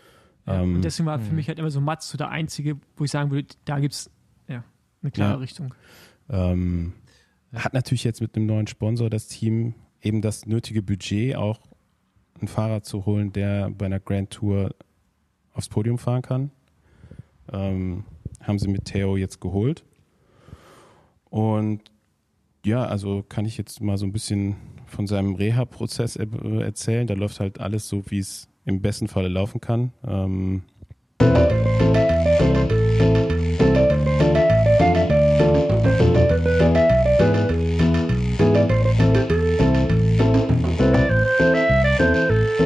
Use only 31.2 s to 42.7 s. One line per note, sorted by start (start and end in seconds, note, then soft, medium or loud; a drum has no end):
31.20 31.44 E2 medium
31.20 31.41 C4 medium
31.20 31.41 E4 medium
31.20 31.26 A4 medium
31.20 31.41 B4 medium
31.20 low conga medium
31.20 short guiro medium
31.35 31.51 D5 medium
31.35 low conga loud
31.35 low timbale medium
31.35 short guiro medium
31.50 31.98 A1 medium
31.50 31.65 C5 medium
31.50 high conga soft
31.50 high timbale medium
31.50 long guiro medium
31.66 31.95 C5 medium
31.79 32.01 C4 medium
31.79 32.01 E4 medium
31.79 32.01 A4 medium
31.79 high conga medium
31.79 high timbale medium
31.79 short guiro medium
31.94 32.23 E5 medium
31.94 high timbale medium
31.94 short guiro medium
32.09 32.34 E2 medium
32.09 high conga soft
32.09 high timbale medium
32.09 long guiro medium
32.26 32.41 D5 medium
32.40 32.64 C2 medium
32.40 32.61 C4 medium
32.40 32.61 E4 medium
32.40 32.61 A4 medium
32.40 32.54 C5 medium
32.40 high conga medium
32.40 high timbale medium
32.40 low timbale medium
32.40 short guiro medium
32.55 32.61 C5 medium
32.55 high timbale medium
32.55 short guiro medium
32.70 33.18 A1 medium
32.70 33.60 A4 medium
32.70 high conga soft
32.70 high timbale medium
32.70 long guiro medium
32.99 33.21 C4 medium
32.99 33.21 E4 medium
32.99 33.21 A4 medium
32.99 high conga medium
32.99 high timbale medium
32.99 short guiro medium
33.15 high timbale medium
33.15 short guiro medium
33.29 33.54 E2 medium
33.29 high timbale medium
33.29 long guiro medium
33.59 33.83 C2 medium
33.59 33.81 C4 medium
33.59 33.81 E4 medium
33.59 33.81 A4 medium
33.59 33.74 A4 medium
33.59 high conga medium
33.59 high timbale medium
33.59 low timbale medium
33.59 short guiro medium
33.75 33.91 D5 medium
33.75 high timbale medium
33.75 short guiro medium
33.89 34.38 D2 loud
33.89 34.05 C5 medium
33.89 high conga soft
33.89 high timbale medium
33.89 long guiro medium
34.06 34.21 C5 medium
34.20 34.41 D4 medium
34.20 34.41 F4 medium
34.20 34.41 A4 medium
34.20 34.35 D5 medium
34.20 high conga medium
34.20 high timbale medium
34.20 short guiro medium
34.35 34.65 E5 loud
34.35 high timbale medium
34.35 short guiro medium
34.50 34.74 A1 medium
34.50 high conga soft
34.50 high timbale medium
34.50 long guiro medium
34.66 34.79 D5 medium
34.79 35.04 F2 medium
34.79 35.00 D4 medium
34.79 35.01 F4 medium
34.79 35.01 A4 medium
34.79 34.96 F5 loud
34.79 high conga medium
34.79 high timbale medium
34.79 low timbale medium
34.79 short guiro medium
34.95 35.01 E5 medium
34.95 high timbale medium
34.95 short guiro medium
35.09 35.58 D2 medium
35.09 35.85 D5 medium
35.09 high conga soft
35.09 high timbale medium
35.09 long guiro medium
35.39 35.60 D4 medium
35.39 35.61 F4 medium
35.39 35.61 A4 medium
35.39 high conga medium
35.39 high timbale medium
35.39 short guiro medium
35.54 high timbale medium
35.54 short guiro medium
35.69 35.93 A1 medium
35.69 high conga soft
35.69 low timbale medium
35.69 long guiro medium
35.84 36.00 C5 medium
35.84 high conga medium
35.84 high timbale medium
35.99 36.24 F2 medium
35.99 36.20 D4 medium
35.99 36.21 F4 medium
35.99 36.21 A4 medium
35.99 36.15 A4 medium
35.99 low conga medium
35.99 low timbale medium
35.99 short guiro medium
36.14 36.31 D5 medium
36.14 low conga medium
36.14 low timbale medium
36.14 short guiro medium
36.29 36.78 E2 medium
36.29 36.36 B4 medium
36.29 high conga soft
36.29 high timbale medium
36.29 long guiro medium
36.46 36.59 B4 medium
36.59 36.81 B3 medium
36.59 36.81 E4 medium
36.59 36.81 G#4 medium
36.59 36.66 D5 medium
36.59 high conga medium
36.59 high timbale medium
36.59 short guiro medium
36.75 37.05 E5 loud
36.75 high timbale medium
36.75 short guiro medium
36.89 37.14 B1 medium
36.89 high conga soft
36.89 high timbale medium
36.89 long guiro medium
37.05 37.20 D5 medium
37.19 37.44 G#2 medium
37.19 37.40 B3 medium
37.19 37.41 E4 medium
37.19 37.41 G#4 medium
37.19 37.34 B4 medium
37.19 high conga medium
37.19 high timbale medium
37.19 short guiro medium
37.34 37.50 B4 medium
37.34 high timbale medium
37.34 short guiro medium
37.49 37.97 E2 medium
37.49 38.39 G#4 medium
37.49 high conga soft
37.49 high timbale medium
37.49 long guiro medium
37.79 38.00 B3 medium
37.79 38.01 E4 medium
37.79 38.01 B4 medium
37.79 high conga medium
37.79 high timbale medium
37.79 short guiro medium
37.94 high timbale medium
37.94 short guiro medium
38.09 38.34 B1 medium
38.09 high conga soft
38.09 high timbale medium
38.09 long guiro medium
38.39 38.64 G#2 medium
38.39 38.61 B3 medium
38.39 38.61 E4 medium
38.39 38.55 G#4 medium
38.39 38.61 G#4 medium
38.39 high conga medium
38.39 high timbale medium
38.39 low timbale medium
38.39 short guiro medium
38.54 38.60 D5 medium
38.54 high timbale medium
38.54 short guiro medium
38.69 39.18 A1 loud
38.69 38.84 C5 medium
38.69 high conga soft
38.69 high timbale medium
38.69 long guiro medium
38.85 38.90 C5 medium
38.99 39.20 C4 medium
38.99 39.20 E4 medium
38.99 39.21 A4 medium
38.99 39.14 A4 medium
38.99 high conga medium
38.99 high timbale medium
38.99 short guiro medium
39.15 39.20 G4 medium
39.15 high timbale medium
39.15 short guiro medium
39.30 39.54 E2 medium
39.30 40.76 A4 medium
39.30 high conga soft
39.30 high timbale medium
39.30 long guiro medium
39.59 39.84 C2 medium
39.59 39.80 C4 medium
39.59 39.80 E4 medium
39.59 39.81 A4 medium
39.59 high conga medium
39.59 high timbale medium
39.59 short guiro medium
39.75 high timbale medium
39.75 short guiro medium
39.90 40.38 A1 medium
39.90 high conga medium
39.90 high timbale medium
39.90 long guiro medium
40.19 40.40 C4 medium
40.19 40.41 E4 medium
40.19 40.41 A4 medium
40.19 high timbale medium
40.19 short guiro medium
40.34 high timbale medium
40.34 short guiro medium
40.49 40.73 E2 medium
40.49 low conga medium
40.49 high timbale medium
40.49 long guiro medium
40.64 low timbale medium
40.79 41.04 C2 medium
40.79 41.00 C4 medium
40.79 41.01 E4 medium
40.79 40.96 A4 medium
40.79 41.01 B4 medium
40.79 low timbale medium
40.79 short guiro medium
40.94 41.11 D5 medium
40.94 low conga medium
40.94 low timbale medium
40.94 short guiro medium
41.09 41.21 A1 loud
41.09 41.24 C5 medium
41.09 high conga soft
41.09 long guiro medium
41.24 41.56 C5 medium
41.39 41.60 C4 medium
41.39 41.60 E4 medium
41.39 41.61 A4 medium
41.39 high conga medium
41.39 short guiro medium
41.54 41.84 E5 loud
41.54 short guiro medium
41.69 41.93 C2 medium
41.69 high conga soft
41.69 long guiro medium
41.84 41.98 D5 medium
41.99 42.12 E2 medium
41.99 42.20 C4 medium
41.99 42.21 E4 medium
41.99 42.21 A4 medium
41.99 42.13 C5 medium
41.99 high conga medium
41.99 short guiro medium
42.14 42.31 C5 medium
42.14 short guiro medium
42.29 42.42 A1 loud
42.29 42.66 A4 medium
42.29 high conga soft
42.29 long guiro medium
42.59 42.66 C4 medium
42.59 42.66 E4 medium
42.59 42.66 A4 medium
42.59 high conga medium
42.59 short guiro medium